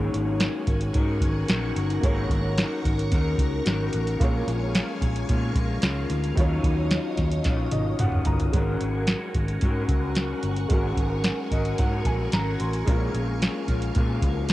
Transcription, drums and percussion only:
0.14 closed hi-hat
0.40 snare, closed hi-hat
0.67 kick, closed hi-hat
0.81 closed hi-hat
0.94 kick, closed hi-hat
1.21 kick, closed hi-hat
1.48 snare, closed hi-hat
1.76 closed hi-hat
1.90 closed hi-hat
2.03 kick, closed hi-hat
2.30 kick, closed hi-hat
2.58 snare, closed hi-hat
2.85 kick, closed hi-hat
2.99 closed hi-hat
3.12 kick, closed hi-hat
3.38 kick, closed hi-hat
3.66 snare, closed hi-hat
3.93 closed hi-hat
4.07 closed hi-hat
4.20 kick, closed hi-hat
4.48 closed hi-hat
4.75 snare, closed hi-hat
5.02 kick, closed hi-hat
5.16 closed hi-hat
5.29 kick, closed hi-hat
5.55 kick, closed hi-hat
5.82 snare, closed hi-hat
6.10 closed hi-hat
6.24 closed hi-hat
6.37 kick, closed hi-hat
6.63 kick, closed hi-hat
6.91 snare, closed hi-hat
7.17 kick, snare, closed hi-hat
7.31 closed hi-hat
7.44 kick, snare, closed hi-hat
7.71 closed hi-hat, high tom
7.99 closed hi-hat, mid tom
8.12 mid tom
8.25 closed hi-hat, floor tom
8.40 closed hi-hat, floor tom
8.53 kick, closed hi-hat
8.81 closed hi-hat
9.07 snare, closed hi-hat
9.35 kick, closed hi-hat
9.48 closed hi-hat
9.61 kick, closed hi-hat
9.88 kick, closed hi-hat
10.15 snare, closed hi-hat
10.43 closed hi-hat
10.56 closed hi-hat
10.70 kick, closed hi-hat
10.97 kick, closed hi-hat
11.24 snare, closed hi-hat
11.51 kick, closed hi-hat
11.65 closed hi-hat
11.78 kick, closed hi-hat
12.05 kick, closed hi-hat
12.32 snare, closed hi-hat
12.60 closed hi-hat
12.73 closed hi-hat
12.87 kick, closed hi-hat
13.15 closed hi-hat
13.42 snare, closed hi-hat
13.68 kick, closed hi-hat
13.82 closed hi-hat
13.95 kick, closed hi-hat
14.22 kick, closed hi-hat
14.49 closed hi-hat

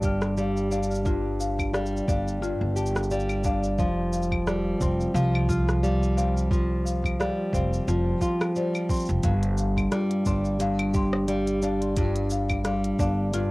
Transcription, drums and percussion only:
0.03 kick, shaker
0.22 cross-stick, shaker
0.37 shaker
0.57 shaker
0.72 shaker
0.83 shaker
0.91 shaker
0.95 shaker
1.06 kick, shaker
1.40 shaker
1.59 kick, claves, shaker
1.74 cross-stick, shaker
1.86 shaker
1.97 shaker
2.08 kick, shaker
2.28 shaker
2.43 shaker
2.77 shaker
2.86 shaker
2.96 cross-stick, shaker
3.03 shaker
3.11 shaker
3.20 shaker
3.29 claves, shaker
3.44 kick, shaker
3.64 shaker
3.79 kick, shaker
4.13 shaker
4.23 shaker
4.32 kick, claves
4.47 cross-stick, shaker
4.81 kick, shaker
5.01 shaker
5.16 shaker
5.35 claves
5.49 kick, shaker
5.69 cross-stick, shaker
5.84 shaker
6.03 shaker
6.18 shaker
6.37 shaker
6.51 kick, shaker
6.87 shaker
7.04 kick, claves, shaker
7.21 cross-stick, shaker
7.53 kick, shaker
7.73 shaker
7.88 shaker
8.21 kick, shaker
8.41 cross-stick, claves, shaker
8.56 shaker
8.75 claves, shaker
8.89 kick, shaker
8.93 shaker
8.96 shaker
8.99 shaker
9.02 shaker
9.05 shaker
9.09 shaker
9.23 kick, closed hi-hat, shaker
9.43 closed hi-hat
9.58 shaker
9.77 kick, claves, shaker
9.92 cross-stick, closed hi-hat, shaker
10.11 closed hi-hat
10.26 kick, shaker
10.45 shaker
10.60 closed hi-hat, shaker
10.79 closed hi-hat, claves
10.94 kick, shaker
11.13 cross-stick
11.28 closed hi-hat, shaker
11.47 closed hi-hat, shaker
11.63 shaker
11.82 closed hi-hat
11.97 kick, closed hi-hat, shaker
12.16 closed hi-hat
12.30 shaker
12.50 kick, claves, shaker
12.65 cross-stick, closed hi-hat, shaker
12.84 closed hi-hat
12.99 kick, shaker
13.34 closed hi-hat, shaker

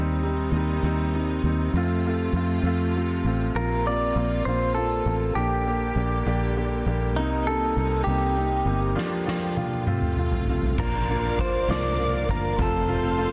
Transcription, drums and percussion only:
8.98 snare
9.28 snare
9.57 high tom
9.86 mid tom
10.01 mid tom
10.16 mid tom
10.32 floor tom
10.47 floor tom
10.63 floor tom
10.78 kick, crash
11.09 ride
11.39 kick, ride
11.70 snare, ride
11.99 ride
12.29 kick, ride
12.59 kick, ride
12.89 ride
13.19 ride

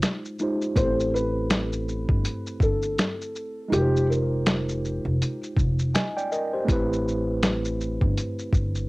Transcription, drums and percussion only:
0.02 finger snap, snare, closed hi-hat, shaker
0.25 shaker
0.39 shaker
0.61 shaker
0.76 kick, closed hi-hat, shaker
1.00 shaker
1.16 shaker
1.50 finger snap, snare, closed hi-hat, shaker
1.72 shaker
1.88 shaker
2.09 kick
2.25 closed hi-hat, shaker
2.46 shaker
2.60 kick, shaker
2.82 shaker
2.98 finger snap, snare, closed hi-hat, shaker
3.21 shaker
3.35 shaker
3.73 closed hi-hat, shaker
3.96 shaker
4.12 shaker
4.46 finger snap, snare, closed hi-hat, shaker
4.69 shaker
4.85 shaker
5.22 closed hi-hat, shaker
5.43 shaker
5.57 kick, shaker
5.79 shaker
5.95 finger snap, snare, closed hi-hat, shaker
6.18 shaker
6.32 shaker
6.68 kick, closed hi-hat, shaker
6.93 shaker
7.08 shaker
7.43 finger snap, snare, closed hi-hat, shaker
7.65 shaker
7.81 shaker
8.01 kick
8.17 closed hi-hat, shaker
8.39 shaker
8.53 kick, shaker
8.75 shaker

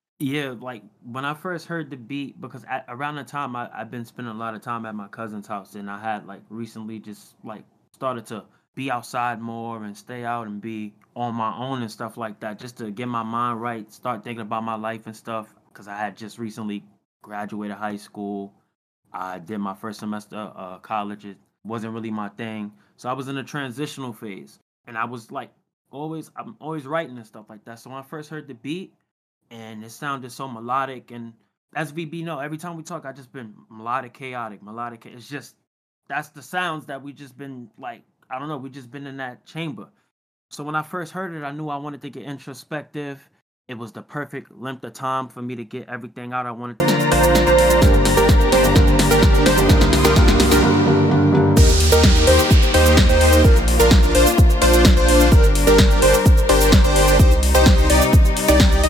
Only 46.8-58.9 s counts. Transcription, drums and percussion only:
46.88 snare, shaker
47.00 shaker
47.12 open hi-hat
47.23 shaker
47.35 snare, shaker
47.47 shaker
47.58 open hi-hat
47.70 shaker
47.82 kick, snare, shaker
47.94 shaker
48.05 snare, open hi-hat
48.17 shaker
48.29 kick, snare, shaker
48.41 shaker
48.52 snare, open hi-hat
48.64 shaker
48.76 kick, snare, shaker
48.87 shaker
48.99 snare, open hi-hat
49.11 shaker
49.23 kick, snare, shaker
49.34 shaker
49.46 snare, open hi-hat
49.58 shaker
49.69 kick, snare, shaker
49.81 snare, shaker
49.93 snare, open hi-hat
50.05 snare, shaker
50.16 kick, snare, shaker
50.28 snare, shaker
50.40 snare, open hi-hat
50.51 snare, shaker
51.57 kick, crash, shaker
51.69 shaker
51.80 open hi-hat
51.92 shaker
52.03 kick, snare, shaker
52.16 shaker
52.27 open hi-hat
52.39 shaker
52.51 kick, shaker
52.62 shaker
52.74 open hi-hat
52.86 shaker
52.97 kick, snare, shaker
53.09 shaker
53.21 open hi-hat
53.33 shaker
53.44 kick, shaker
53.56 shaker
53.68 open hi-hat
53.80 shaker
53.91 kick, snare, shaker
54.03 shaker
54.15 open hi-hat
54.27 shaker
54.38 kick, shaker
54.50 shaker
54.62 open hi-hat
54.73 shaker
54.85 kick, snare, shaker
54.97 shaker
55.08 open hi-hat
55.20 shaker
55.32 kick, shaker
55.44 shaker
55.55 open hi-hat
55.67 shaker
55.78 kick, snare, shaker
55.91 shaker
56.02 open hi-hat
56.14 shaker
56.26 kick, shaker
56.37 shaker
56.49 open hi-hat
56.61 shaker
56.72 kick, snare, shaker
56.84 shaker
56.96 open hi-hat
57.08 shaker
57.19 kick, shaker
57.31 shaker
57.43 open hi-hat
57.55 shaker
57.66 kick, snare, shaker
57.78 shaker
57.90 open hi-hat
58.02 shaker
58.13 kick, shaker
58.25 shaker
58.37 open hi-hat
58.48 shaker
58.60 kick, snare, shaker
58.72 shaker
58.83 open hi-hat

